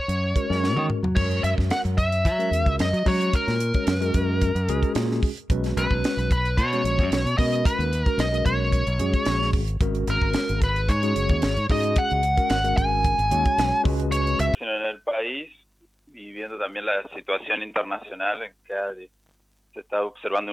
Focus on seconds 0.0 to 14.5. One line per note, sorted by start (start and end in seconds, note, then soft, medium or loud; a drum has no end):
0.00 0.86 C#5 medium
0.08 0.33 F#2 medium
0.08 closed hi-hat medium
0.36 0.46 G#3 medium
0.36 0.46 C#4 medium
0.36 0.46 F#4 medium
0.36 0.46 A#4 medium
0.36 kick medium
0.36 closed hi-hat medium
0.50 0.76 F#2 medium
0.50 1.00 G#3 medium
0.50 1.00 C#4 medium
0.50 1.00 F#4 medium
0.50 1.00 A#4 medium
0.50 snare soft
0.64 snare soft
0.76 0.88 D#3 medium
0.76 high tom soft
0.90 mid tom medium
1.03 1.15 F#3 medium
1.03 floor tom medium
1.16 1.41 F#2 medium
1.16 1.97 G#3 medium
1.16 1.97 C#4 medium
1.16 1.97 F#4 medium
1.16 1.97 A#4 medium
1.16 1.44 C#5 medium
1.16 kick loud
1.16 crash medium
1.31 closed hi-hat soft
1.43 1.56 F#2 medium
1.43 1.51 E5 medium
1.43 closed hi-hat medium
1.58 1.70 F#2 medium
1.58 kick medium
1.58 snare soft
1.70 1.79 F#5 loud
1.70 snare medium
1.70 closed hi-hat medium
1.85 2.26 F#2 medium
1.85 closed hi-hat soft
1.98 2.75 E5 medium
1.98 kick medium
1.98 closed hi-hat medium
2.12 closed hi-hat soft
2.25 2.49 F#3 medium
2.25 kick medium
2.25 closed hi-hat medium
2.39 2.89 G#3 medium
2.39 2.89 C#4 medium
2.39 2.89 F#4 medium
2.39 2.89 A#4 medium
2.39 closed hi-hat soft
2.51 2.66 E2 medium
2.51 closed hi-hat medium
2.66 2.77 C#2 medium
2.66 kick medium
2.66 closed hi-hat soft
2.79 2.92 F#2 medium
2.79 3.08 D#5 medium
2.79 snare medium
2.79 closed hi-hat medium
2.93 3.04 F#3 medium
2.93 closed hi-hat soft
3.05 3.30 F#3 loud
3.05 3.56 G#3 medium
3.05 3.56 C#4 medium
3.05 3.56 F#4 medium
3.05 3.56 C#5 medium
3.05 3.35 C#5 medium
3.05 kick medium
3.05 open hi-hat medium
3.21 closed hi-hat soft
3.33 4.92 A#4 medium
3.33 kick loud
3.33 closed hi-hat medium
3.48 3.71 A#2 medium
3.48 snare soft
3.48 closed hi-hat soft
3.60 closed hi-hat medium
3.74 3.94 G#3 medium
3.74 3.94 C#4 medium
3.74 3.94 F#4 medium
3.74 3.94 C#5 medium
3.74 kick medium
3.74 closed hi-hat soft
3.87 4.11 F#2 medium
3.87 snare loud
3.87 closed hi-hat medium
4.01 4.51 G#3 medium
4.01 4.51 C#4 medium
4.01 4.51 F#4 medium
4.01 4.51 A#4 medium
4.01 closed hi-hat soft
4.14 4.51 F#2 medium
4.14 kick medium
4.14 closed hi-hat medium
4.41 kick medium
4.41 closed hi-hat medium
4.55 4.66 F#2 medium
4.55 closed hi-hat soft
4.68 4.80 C#2 medium
4.68 5.30 G#3 medium
4.68 5.29 C#4 medium
4.68 5.29 F#4 medium
4.68 5.29 G#4 loud
4.68 closed hi-hat medium
4.83 kick medium
4.83 closed hi-hat soft
4.95 5.19 A#2 medium
4.95 snare loud
4.95 closed hi-hat medium
5.11 snare soft
5.23 kick medium
5.23 open hi-hat medium
5.37 closed hi-hat soft
5.50 5.73 B1 medium
5.50 6.30 G#3 medium
5.50 6.30 C#4 medium
5.50 6.30 F#4 medium
5.50 6.31 B4 medium
5.50 kick loud
5.50 closed hi-hat medium
5.64 snare soft
5.64 closed hi-hat soft
5.77 5.89 B1 loud
5.77 6.31 B4 medium
5.77 closed hi-hat medium
5.91 6.02 B1 medium
5.91 kick medium
6.04 snare loud
6.04 closed hi-hat medium
6.17 6.59 B1 medium
6.17 closed hi-hat soft
6.31 6.56 B4 medium
6.31 kick medium
6.31 closed hi-hat medium
6.45 closed hi-hat soft
6.57 6.81 B2 loud
6.57 7.37 C#5 medium
6.57 kick medium
6.57 closed hi-hat medium
6.73 7.22 G#3 medium
6.73 7.22 C#4 medium
6.73 7.23 F#4 medium
6.73 7.22 C#5 medium
6.73 closed hi-hat soft
6.84 7.00 A#1 medium
6.84 closed hi-hat medium
6.99 7.10 F#2 medium
6.99 kick medium
6.99 closed hi-hat soft
7.12 7.24 B1 medium
7.12 snare medium
7.12 closed hi-hat medium
7.25 7.36 B2 medium
7.25 closed hi-hat soft
7.38 7.62 B2 loud
7.38 7.89 G#3 medium
7.38 7.89 C#4 medium
7.38 7.89 F#4 medium
7.38 7.89 A#4 medium
7.38 7.65 D#5 medium
7.38 kick medium
7.38 open hi-hat medium
7.54 closed hi-hat soft
7.65 8.05 B4 medium
7.65 kick loud
7.65 closed hi-hat medium
7.79 8.03 D#2 medium
7.79 closed hi-hat soft
7.93 closed hi-hat medium
8.05 8.26 G#3 medium
8.05 8.26 C#4 medium
8.05 8.26 F#4 medium
8.05 8.21 A#4 medium
8.05 8.26 A#4 medium
8.05 kick medium
8.05 closed hi-hat soft
8.18 8.42 B1 medium
8.18 8.44 D#5 medium
8.18 snare medium
8.18 closed hi-hat medium
8.33 8.83 G#3 medium
8.33 8.83 C#4 medium
8.33 8.83 F#4 medium
8.33 8.83 A#4 medium
8.33 closed hi-hat soft
8.46 8.82 B1 medium
8.46 9.50 C#5 medium
8.46 kick medium
8.46 closed hi-hat medium
8.72 kick medium
8.72 closed hi-hat medium
8.87 8.98 B1 medium
8.87 closed hi-hat soft
8.99 9.12 F#2 medium
8.99 9.61 G#3 medium
8.99 9.61 C#4 medium
8.99 9.61 F#4 medium
8.99 9.60 G#4 medium
8.99 closed hi-hat medium
9.14 kick medium
9.14 closed hi-hat soft
9.25 9.51 A#1 medium
9.25 snare medium
9.25 closed hi-hat medium
9.42 snare soft
9.53 9.78 G#1 medium
9.53 kick medium
9.53 open hi-hat medium
9.67 closed hi-hat soft
9.80 10.05 G#1 medium
9.80 10.62 G#3 medium
9.80 10.62 C#4 medium
9.80 10.62 F#4 medium
9.80 10.62 A#4 medium
9.80 kick loud
9.80 closed hi-hat medium
9.95 closed hi-hat soft
10.07 10.20 G#1 loud
10.07 10.59 A#4 medium
10.07 closed hi-hat medium
10.22 10.33 G#1 medium
10.22 kick medium
10.33 snare medium
10.33 closed hi-hat medium
10.49 10.90 G#1 medium
10.49 closed hi-hat soft
10.62 10.90 B4 medium
10.62 kick medium
10.62 closed hi-hat medium
10.76 closed hi-hat soft
10.88 11.13 G#2 loud
10.88 11.66 C#5 medium
10.88 kick medium
10.88 closed hi-hat medium
11.03 11.53 G#3 medium
11.03 11.53 C#4 medium
11.03 11.53 F#4 medium
11.03 11.53 G#4 medium
11.03 closed hi-hat soft
11.16 11.31 F#1 medium
11.16 closed hi-hat medium
11.29 11.41 D#2 medium
11.29 kick medium
11.29 closed hi-hat soft
11.42 11.56 G#1 medium
11.42 snare loud
11.42 closed hi-hat medium
11.57 11.68 G#2 medium
11.57 closed hi-hat soft
11.69 11.94 G#2 medium
11.69 12.20 G#3 medium
11.69 12.21 C#4 medium
11.69 12.21 F#4 medium
11.69 12.20 G#4 medium
11.69 11.98 D#5 medium
11.69 kick medium
11.69 open hi-hat medium
11.84 closed hi-hat soft
11.96 12.49 F#5 medium
11.96 kick loud
11.96 closed hi-hat medium
12.10 12.35 C#2 medium
12.10 closed hi-hat soft
12.23 closed hi-hat medium
12.37 12.57 G#3 medium
12.37 12.57 C#4 medium
12.37 12.57 F#4 medium
12.37 12.57 A#4 medium
12.37 kick medium
12.37 closed hi-hat soft
12.50 12.74 G#1 medium
12.50 12.76 F#5 loud
12.50 snare medium
12.50 closed hi-hat medium
12.64 13.15 G#3 medium
12.64 13.15 C#4 medium
12.64 13.15 F#4 medium
12.64 13.15 A#4 medium
12.64 closed hi-hat soft
12.77 13.14 G#1 medium
12.77 13.81 G#5 medium
12.77 kick medium
12.77 closed hi-hat medium
13.04 kick medium
13.04 closed hi-hat medium
13.18 13.30 G#1 medium
13.18 closed hi-hat soft
13.31 13.44 D#2 medium
13.31 13.82 G#3 medium
13.31 13.83 C#4 medium
13.31 13.82 F#4 medium
13.31 13.86 C#5 loud
13.31 closed hi-hat medium
13.45 kick medium
13.45 closed hi-hat soft
13.58 13.71 B1 medium
13.58 snare loud
13.58 closed hi-hat medium
13.83 14.34 C#2 loud
13.83 14.55 G#3 medium
13.83 14.55 C#4 medium
13.83 14.55 F#4 medium
13.83 14.55 B4 loud
13.83 kick loud
13.83 open hi-hat medium
14.00 closed hi-hat soft
14.12 14.40 C#5 medium
14.12 closed hi-hat medium
14.27 closed hi-hat soft
14.39 14.52 C#2 loud
14.39 14.55 E5 medium
14.39 closed hi-hat medium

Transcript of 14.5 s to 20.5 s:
sino en el país y viendo también la situación internacional en que se está observando